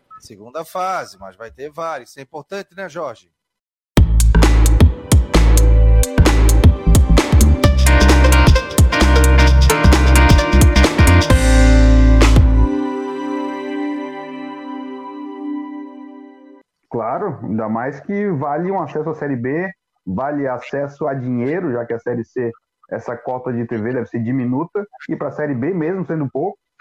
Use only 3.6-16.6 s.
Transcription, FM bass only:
3.97 4.31 A1 medium
4.35 4.76 A1 medium
4.80 4.87 E2 medium
5.35 6.01 A1 medium
6.18 6.60 A1 medium
6.64 6.71 E2 medium
6.87 6.93 A1 medium
7.09 7.16 A1 medium
7.41 7.53 D2 loud
7.64 7.97 C2 loud
8.01 8.43 C2 medium
8.47 8.54 G1 medium
9.01 9.67 C2 medium
9.84 10.26 C2 medium
10.30 10.37 G1 medium
10.53 10.60 C2 medium
10.76 10.83 C2 loud
11.07 11.19 F2 loud
11.30 12.63 A1 medium

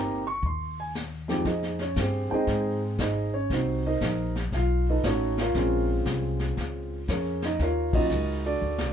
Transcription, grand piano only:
0.00 0.22 A#3 medium
0.00 0.22 C4 medium
0.00 0.22 D#4 medium
0.00 0.23 G4 medium
0.00 0.26 A#5 medium
0.27 0.43 C#6 loud
0.46 0.77 C6 medium
0.80 0.89 G#5 medium
1.28 1.44 F2 medium
1.28 1.44 G#3 medium
1.28 1.44 C4 medium
1.28 1.44 D#4 medium
1.28 1.44 G4 medium
1.47 1.79 D#4 medium
1.47 1.79 G#4 medium
1.47 1.79 C5 medium
1.47 1.79 D#5 medium
1.81 1.97 C#4 medium
1.81 1.97 C#5 medium
1.99 2.29 C4 medium
1.99 2.31 G4 medium
1.99 2.31 G#4 medium
1.99 2.31 C5 medium
2.30 2.95 G#3 medium
2.30 2.95 C4 medium
2.30 2.33 D#4 medium
2.30 2.80 G#4 medium
2.30 2.80 C5 medium
2.30 2.80 D#5 medium
2.30 2.96 G5 medium
2.34 2.80 D#4 medium
3.00 3.33 D#4 medium
3.00 3.33 G#4 medium
3.00 3.33 C5 medium
3.00 3.33 D#5 medium
3.34 3.50 C#4 medium
3.34 3.50 C#5 medium
3.53 3.85 C4 medium
3.53 3.85 D#4 medium
3.53 3.85 F#4 medium
3.53 3.85 C5 medium
3.86 4.33 D#4 medium
3.86 4.33 A#4 medium
3.86 4.33 C5 medium
3.86 4.33 D#5 medium
4.54 4.87 F4 medium
4.54 4.86 F5 medium
4.89 5.04 D#4 medium
4.89 5.04 A4 medium
4.89 5.05 B4 medium
4.89 5.05 D#5 medium
5.04 5.35 A3 medium
5.04 5.35 C#4 medium
5.04 5.35 D#4 medium
5.04 5.35 F#4 medium
5.04 5.38 A4 medium
5.04 5.37 C#5 medium
5.40 5.56 F4 medium
5.40 5.87 A#4 medium
5.40 5.87 C#5 medium
5.40 5.87 F5 medium
5.56 6.99 G#3 medium
5.56 6.99 C4 medium
5.56 6.99 C#4 medium
5.56 6.99 F4 medium
7.10 7.42 C#4 medium
7.10 7.42 G#4 medium
7.10 7.42 A#4 medium
7.10 7.42 C#5 medium
7.45 7.61 D#4 medium
7.45 7.60 D#5 medium
7.62 7.93 F4 medium
7.62 7.93 A#4 medium
7.62 7.94 C#5 medium
7.62 7.94 F5 medium
7.94 8.09 F#3 medium
7.94 8.10 A#3 medium
7.94 8.10 C#4 medium
7.94 8.42 D#4 medium
7.94 8.10 F4 medium
7.94 8.42 F#4 medium
7.94 8.42 A#4 medium
7.94 8.42 D#5 medium
8.46 8.92 D4 medium
8.46 8.92 F#4 medium
8.46 8.92 A4 medium
8.46 8.92 D5 medium

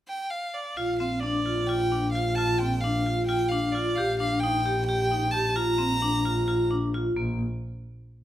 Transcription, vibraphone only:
0.77 0.92 F4 medium
1.00 1.15 C4 medium
1.23 1.38 D4 medium
1.46 1.61 F4 medium
1.69 1.84 F4 medium
1.92 2.07 D4 medium
2.15 2.30 F4 medium
2.38 2.53 F4 medium
2.60 2.75 C4 medium
2.84 2.99 D4 medium
3.06 3.21 F4 medium
3.29 3.44 F4 medium
3.51 3.67 D4 medium
3.75 3.90 F4 medium
3.98 4.13 G4 medium
4.20 4.35 D4 medium
4.43 4.58 D#4 medium
4.66 4.81 G4 medium
4.89 5.04 G4 medium
5.11 5.27 D#4 medium
5.34 5.49 G4 medium
5.56 5.71 F4 medium
5.78 5.94 C4 medium
6.02 6.18 D4 medium
6.25 6.41 F4 medium
6.48 6.63 F4 medium
6.71 6.86 D4 medium
6.94 7.10 F4 medium
7.16 7.38 A#3 medium

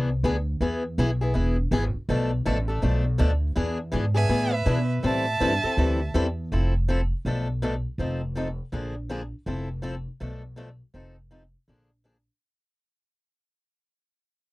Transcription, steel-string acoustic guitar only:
0.24 0.35 E3 medium
0.24 0.35 B3 medium
0.24 0.35 D4 medium
0.24 0.36 G#4 loud
0.61 0.82 E3 medium
0.61 0.82 B3 medium
0.61 0.82 E4 medium
0.61 0.83 G#4 medium
0.98 1.09 E3 medium
0.98 1.09 B3 medium
0.98 1.10 E4 loud
0.98 1.10 G#4 loud
1.21 1.33 B3 soft
1.21 1.34 E4 medium
1.21 1.34 G#4 medium
1.34 1.55 E3 medium
1.34 1.56 B3 medium
1.34 1.56 E4 medium
1.34 1.56 G#4 medium
1.72 1.83 E3 medium
1.72 1.83 B3 medium
1.72 1.83 E4 medium
1.72 1.83 G#4 loud
2.09 2.30 B2 medium
2.09 2.30 F3 medium
2.09 2.30 A3 medium
2.09 2.30 D4 medium
2.09 2.30 A4 medium
2.46 2.57 B2 medium
2.46 2.57 F3 medium
2.46 2.57 A3 medium
2.46 2.57 D4 medium
2.46 2.57 A4 medium
2.68 2.81 A3 soft
2.68 2.82 D4 medium
2.68 2.82 A4 medium
2.82 3.03 B2 medium
2.82 3.03 F3 medium
2.82 3.04 A3 medium
2.82 3.04 D4 medium
2.82 3.04 A4 medium
3.18 3.30 B2 medium
3.18 3.30 F3 medium
3.18 3.30 A3 medium
3.18 3.30 D4 loud
3.18 3.31 A4 medium
3.56 3.77 E3 medium
3.56 3.77 B3 medium
3.56 3.77 D4 medium
3.56 3.77 G#4 medium
3.92 4.04 E3 medium
3.92 4.04 B3 medium
3.92 4.04 D4 medium
3.92 4.04 G#4 medium
4.14 4.28 B3 soft
4.14 4.28 D4 soft
4.14 4.29 G#4 medium
4.29 4.50 E3 medium
4.29 4.51 B3 medium
4.29 4.51 D4 medium
4.29 4.51 G#4 medium
4.66 4.78 E3 medium
4.66 4.78 B3 loud
4.66 4.78 D4 medium
4.66 4.78 G#4 medium
5.03 5.24 E3 medium
5.03 5.25 G3 medium
5.03 5.25 C4 medium
5.03 5.25 E4 medium
5.03 5.25 A4 medium
5.40 5.52 E3 medium
5.40 5.52 G3 medium
5.40 5.52 C4 medium
5.40 5.52 E4 medium
5.40 5.52 A4 medium
5.64 5.77 C4 soft
5.64 5.78 E4 soft
5.64 5.77 A4 medium
5.78 5.99 E3 medium
5.78 5.99 G3 medium
5.78 5.99 C4 medium
5.78 5.99 E4 medium
5.78 5.99 A4 medium
6.14 6.25 E3 medium
6.14 6.26 G3 medium
6.14 6.26 C4 medium
6.14 6.26 E4 medium
6.14 6.26 A4 loud
6.52 6.73 F3 medium
6.52 6.73 C4 medium
6.52 6.73 E4 medium
6.52 6.73 A4 medium
6.88 6.99 F3 medium
6.88 7.00 C4 medium
6.88 7.00 E4 medium
6.88 7.00 A4 medium
7.26 7.46 B2 medium
7.26 7.47 F3 medium
7.26 7.47 A3 medium
7.26 7.47 D4 medium
7.26 7.47 A4 medium
7.62 7.73 B2 medium
7.62 7.74 F3 medium
7.62 7.74 A3 medium
7.62 7.74 D4 medium
7.62 7.74 A4 medium
7.99 8.20 F3 medium
7.99 8.20 C4 medium
7.99 8.21 D#4 medium
7.99 8.21 A4 medium
8.35 8.47 F3 medium
8.35 8.47 C4 medium
8.35 8.47 D#4 medium
8.35 8.48 A4 medium
8.72 8.93 D3 medium
8.72 8.94 F3 medium
8.72 8.94 A#3 medium
8.72 8.94 D4 medium
8.72 8.94 G#4 medium
9.09 9.21 D3 medium
9.09 9.21 F3 medium
9.09 9.21 A#3 medium
9.09 9.21 D4 medium
9.09 9.21 G#4 medium
9.46 9.67 F3 medium
9.46 9.68 C4 medium
9.46 9.68 E4 medium
9.46 9.68 A4 medium
9.82 9.94 F3 medium
9.82 9.94 C4 medium
9.82 9.94 E4 medium
9.82 9.95 A4 loud
10.20 10.41 B2 medium
10.20 10.41 F3 medium
10.20 10.41 A3 medium
10.20 10.42 D4 medium
10.20 10.42 A4 medium
10.56 10.68 B2 medium
10.56 10.68 F3 medium
10.56 10.68 A3 medium
10.56 10.68 D4 medium
10.56 10.68 A4 medium
10.94 11.15 F3 medium
10.94 11.15 C4 medium
10.94 11.15 D#4 medium
10.94 11.16 A4 medium
11.31 11.42 F3 medium
11.31 11.42 C4 medium
11.31 11.42 D#4 medium
11.31 11.42 A4 medium
11.68 11.89 D3 medium
11.68 11.89 F3 medium
11.68 11.89 A#3 medium
11.68 11.89 D4 medium
11.68 11.89 G#4 medium
12.04 12.15 D3 medium
12.04 12.16 F3 medium
12.04 12.16 A#3 medium
12.04 12.16 D4 medium
12.04 12.16 G#4 medium

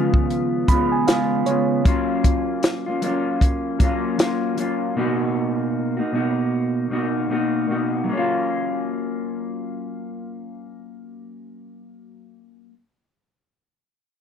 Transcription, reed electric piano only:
0.00 1.86 D#3 medium
0.00 1.83 F3 medium
0.00 1.81 B3 medium
0.00 1.82 C#4 medium
0.00 1.82 B4 medium
0.68 0.90 B5 medium
0.92 1.06 G#5 medium
1.07 1.44 F5 medium
1.46 1.82 C#5 medium

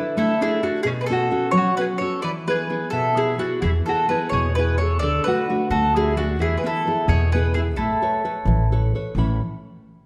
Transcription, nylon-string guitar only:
0.00 0.32 D4 soft
0.00 0.32 E4 soft
0.00 0.33 A4 soft
0.17 0.62 A3 medium
0.41 0.61 D4 soft
0.41 0.62 E4 soft
0.41 0.62 A4 medium
0.63 0.81 D4 soft
0.63 0.81 E4 soft
0.63 0.81 A4 soft
0.85 1.31 B2 medium
1.10 1.30 B3 soft
1.10 1.31 C#4 soft
1.10 1.30 F#4 medium
1.31 1.69 B3 soft
1.31 1.70 C#4 soft
1.31 1.70 F#4 medium
1.52 1.99 F#3 medium
1.78 2.00 B3 soft
1.78 2.00 C#4 soft
1.78 2.01 F#4 medium
2.01 2.19 B3 soft
2.01 2.19 C#4 soft
2.01 2.19 F#4 soft
2.24 2.69 E3 soft
2.47 2.69 B3 soft
2.47 2.69 E4 soft
2.47 2.69 G#4 medium
2.70 3.08 B3 soft
2.70 3.08 E4 soft
2.70 3.08 G#4 medium
2.92 3.39 B2 medium
3.16 3.37 B3 soft
3.16 3.38 E4 soft
3.16 3.38 G#4 soft
3.38 3.77 B3 soft
3.38 3.78 E4 soft
3.38 3.78 G#4 soft
3.62 4.09 E3 soft
3.87 4.08 B3 soft
3.87 4.09 E4 soft
3.87 4.09 G#4 medium
4.09 4.47 B3 soft
4.09 4.48 E4 soft
4.09 4.48 G#4 soft
4.33 4.79 B2 medium
4.58 4.79 B3 soft
4.58 4.79 E4 soft
4.58 4.80 G#4 medium
4.80 4.98 B3 soft
4.80 4.98 E4 soft
4.80 4.99 G#4 soft
5.03 5.48 D3 medium
5.27 5.48 A3 soft
5.27 5.49 D4 soft
5.27 5.49 F#4 medium
5.50 5.71 A3 soft
5.50 5.87 D4 soft
5.50 5.87 F#4 soft
5.72 5.95 A3 medium
5.96 6.15 A3 soft
5.96 6.16 D4 soft
5.96 6.16 F#4 soft
6.17 6.35 A3 soft
6.17 6.35 D4 soft
6.17 6.35 F#4 soft
6.39 6.85 E3 medium
6.63 6.86 B3 soft
6.63 6.86 E4 soft
6.63 7.00 B4 medium
6.87 7.24 B3 soft
6.87 7.24 E4 soft
6.87 7.25 G#4 soft
7.10 7.54 B2 medium
7.34 7.55 B3 soft
7.34 7.55 E4 soft
7.34 7.56 G#4 medium
7.57 7.74 B3 soft
7.57 7.74 E4 soft
7.57 7.74 G#4 soft
7.78 8.23 A3 medium
8.02 8.24 A4 soft
8.02 8.23 B4 soft
8.02 8.24 C#5 medium
8.25 8.63 A4 soft
8.25 8.63 B4 soft
8.25 8.63 C#5 soft
8.47 8.93 E3 medium
8.72 8.94 A4 soft
8.72 8.94 B4 soft
8.72 8.94 C#5 medium
8.95 9.12 A4 soft
8.95 9.13 B4 soft
8.95 9.13 C#5 soft
9.16 9.40 A2 soft
9.16 9.40 E3 soft
9.16 9.40 C#4 soft
9.16 9.40 A4 soft
9.16 9.41 E5 soft
9.16 9.41 B5 soft

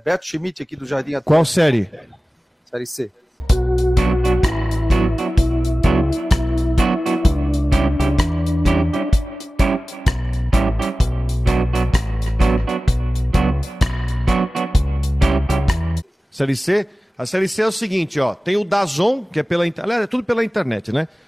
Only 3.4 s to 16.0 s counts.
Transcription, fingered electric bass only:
3.50 4.40 B1 medium
4.43 5.14 A1 medium
5.38 5.81 B1 medium
5.84 6.10 C#2 medium
6.32 6.75 B1 medium
7.25 7.95 C#2 loud
7.99 8.17 C#2 medium
8.19 8.89 E2 medium
10.07 10.50 B1 medium
10.53 10.79 A1 medium
11.00 11.90 B1 loud
11.94 12.64 A1 medium
12.88 13.31 B1 medium
13.35 13.60 C#2 medium
13.82 14.25 B1 medium
14.75 15.45 C#2 medium
15.49 15.67 C#2 medium
15.69 16.02 E2 medium

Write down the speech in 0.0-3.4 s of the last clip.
Beto Schmidt aqui do Jardim Atlético. Qual série? Série C.